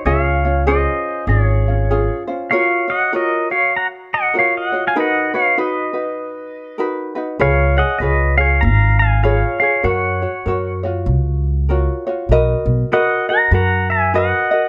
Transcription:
X:1
M:4/4
L:1/16
Q:"Swing" 1/4=98
K:Db
V:1 name="Pedal steel guitar"
[df]4 [ce]4 [Ad]6 z2 | [K:F#] [ce]2 [df]2 [Ad]2 [ce]2 [fa]2 [df]2 [ce] [df]2 [eg] | [df]2 [ce]2 [Bd]8 z4 | [ce]2 [df]2 [Bd]2 [ce]2 [ea]2 [eg]2 [ce]2 [ce]2 |
[cf]6 z8 z2 | [K:B] z4 [df]2 [fa]2 [fa]2 [eg]2 [df]4 |]
V:2 name="Ukulele"
[DFA]2 [DF]2 [DFAc]4 [DFA]2 [DF]2 [DFA]2 [DFc]2 | [K:F#] [EFAc]2 [Fc]2 [EFAc]2 [Fc]6 [EFAc]2 [EFc]2 | [DFAB]2 [DFB]2 [DFB]2 [DFB]6 [DFAB]2 [DFB]2 | [EGBc]2 [Gc]2 [EGBc]2 [EGc]6 [EGBc]2 [EGc]2 |
[FAc]2 [Fc]2 [FAc]2 [EFc]6 [EFAc]2 [EFc]2 | [K:B] [FABd]4 [FABd]2 [FAd]2 [FAB]4 [FABd]2 [FAd]2 |]
V:3 name="Upright bass" clef=bass
D,,8 A,,,8 | [K:F#] z16 | z16 | C,,4 C,,4 G,,,8 |
F,,4 F,,4 C,,8 | [K:B] B,,,2 B,,,2 z4 F,,8 |]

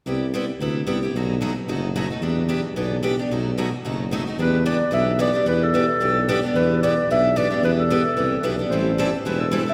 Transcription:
X:1
M:4/4
L:1/8
Q:"Swing" 1/4=222
K:Bphr
V:1 name="Clarinet"
z8 | z8 | z8 | z8 |
[K:Em] B2 d2 e2 d2 | B A6 z | B2 d2 e2 d2 | B A6 z |
c3 z B A2 e |]
V:2 name="Steel-string acoustic guitar"
[C,G,B,EG] z [C,G,B,EG] z [C,G,B,EG] z [C,G,B,EG] [B,EG] | [B,,F,A,^DF] z [B,,F,A,DF] z [B,,F,A,DF] z [B,,F,A,DF] [A,DF] | [E,B,DG] z [E,B,DG] z [E,B,DG] z [E,B,DG] [B,DG] | [B,,F,A,^DF] z [B,,F,A,DF] z [B,,F,A,DF] z [B,,F,A,DF] [A,DF] |
[K:Em] [E,B,DG] z [E,B,DG] z [E,B,DG] z [E,B,DG] [B,DG] | [E,B,DG] z [E,B,DG] z [E,B,DG] z [E,B,DG] [B,DG] | [E,B,DG] z [E,B,DG] z [E,B,DG] z [E,B,DG] [B,DG] | [E,B,DG] z [E,B,DG] z [E,B,DG] z [E,B,DG] [B,DG] |
[E,G,CEA] z [E,G,CEA] z [E,G,CEA] z [E,G,CEA] [CEA] |]
V:3 name="Tuba" clef=bass
C,,4 D,,2 C,,2 | B,,,4 F,,,4 | E,,4 B,,,4 | B,,,4 F,,,4 |
[K:Em] E,,4 B,,,4 | E,,4 B,,,4 | E,,4 B,,,4 | E,,4 C,,2 B,,,2 |
A,,,4 E,,,4 |]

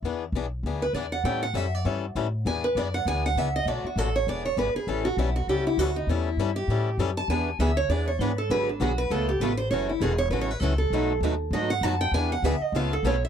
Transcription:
X:1
M:4/4
L:1/8
Q:"Swing" 1/4=198
K:Emix
V:1 name="Steel-string acoustic guitar"
z4 z B d f | =g f e d c z3 | g B d f g f e ^d | d F A c d c B G |
A F E F =G E F ^D | E3 =G3 z a | g2 e c d c B A | B D F B A =G B =c |
c E G c (3B c B A A- | A2 z2 ^d f a =g | g f e ^d ^e A c =e |]
V:2 name="Steel-string acoustic guitar"
z8 | z8 | z8 | z8 |
z8 | z8 | [E,B,DGB] z [E,B,DGB] z [E,B,DGB] z [E,B,DGB] z | [D,F,B,FG] z [D,F,B,FG] z [C,A,B,^EA] z [C,A,B,EA] z |
[F,CEA] z [F,CEA] z [F,CEA] z [F,CEA] z | [B,,F,A,^DFB] z [B,,F,A,DFB] z [B,,F,A,DFB] z [B,,F,A,DFB] z | [E,B,DGB] z [E,B,DGB] z [C,A,B,^EA] z [C,A,B,EA] z |]
V:3 name="Steel-string acoustic guitar"
[E,B,DG] z [E,B,DG] z [E,B,DG] z [E,B,DG] z | [E,=G,CEA] z [E,G,CEA] z [E,G,CEA] z [E,G,CEA] z | [E,B,DG] z [E,B,DG] z [E,B,DG] z [E,B,DG] z | [B,,F,A,DF] z [B,,F,A,DF] z [E,B,DG] z [E,B,DG] z |
[E,=G,CEA] z [E,G,CEA] z [E,G,CEA] z [E,G,CEA] z | [E,=G,CEA] z [E,G,CEA] z [E,G,CEA] z [E,G,CEA] z | [E,B,DG] z [E,B,DG] z [E,B,DG] z [E,B,DG] z | [D,F,B,FG] z [D,F,B,FG] z [C,A,B,^EA] z [C,A,B,EA] z |
[C,E,A,CF] z [C,E,A,CF] z [C,E,A,CF] z [C,E,A,CF] z | [B,,F,A,^DF] z [B,,F,A,DF] z [B,,F,A,DF] z [B,,F,A,DF] z | [E,B,DG] z [E,B,DG] z [C,A,B,^EA] z [C,A,B,EA] z |]
V:4 name="Upright bass" clef=bass
E,,2 B,,,2 D,,2 E,,2 | A,,2 F,,2 =G,,2 A,,2 | E,,2 F,,2 D,,2 C,,2 | B,,, z A,,,2 E,,,2 G,,, z |
A,,,2 B,,,2 C,,2 D,,2 | E,,2 =G,,2 A,,2 F,,2 | E,,2 D,,2 E,,2 G,,2 | G,,,2 B,,,2 C,,2 A,,,2 |
F,,,2 E,,,2 A,,,2 C,,2 | B,,,2 ^D,,2 G,,2 F,,2 | E,,2 D,, z C,,2 B,,,2 |]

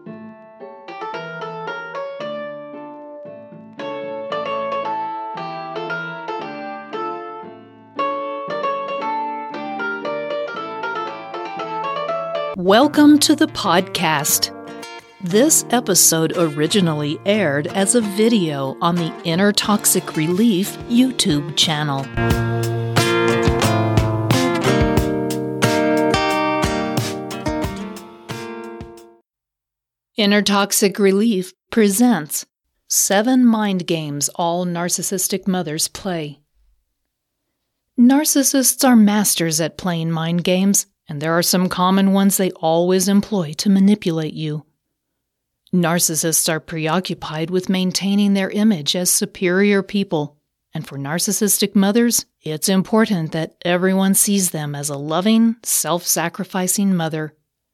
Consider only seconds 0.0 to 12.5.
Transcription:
X:1
M:4/4
L:1/16
Q:1/4=115
K:Aphr
V:1 name="Bouzouki"
z6 G A B2 A2 B2 ^c2 | d12 ^c4 | d ^c2 c A4 G3 A B3 A | G4 A4 z4 ^c4 |
d ^c2 c A4 G2 B2 d2 d3/2 B/2 | A2 B A G2 A G A2 ^c d e2 d2 |]
V:2 name="Violin"
z16 | z12 A4 | A A2 A E4 E3 F E3 F | D4 F4 z4 A4 |
B A2 A D4 D2 G2 B2 B3/2 G/2 | E2 G F E2 F E E2 A B ^c2 A2 |]
V:3 name="Nylon-string guitar"
A,4 [GA^c]4 E,4 [GAc]4 | D,4 [DFA]4 A,4 [DFA]4 | A,4 [EA^c]4 E,4 [Ec]4 | D,4 [DFA]4 A,4 [DFA]4 |
G,4 [B,DG]4 D,4 [DGB]4 | A,4 [EA^c]4 E,4 [EAc]4 |]
V:4 name="Upright bass" clef=bass
A,,,2 z6 E,,2 E,,6 | D,,2 z6 A,,,2 A,,,2 ^C,,2 A,,,2 | A,,,8 E,,8 | D,,8 A,,,8 |
G,,,8 D,,8 | A,,,8 E,,8 |]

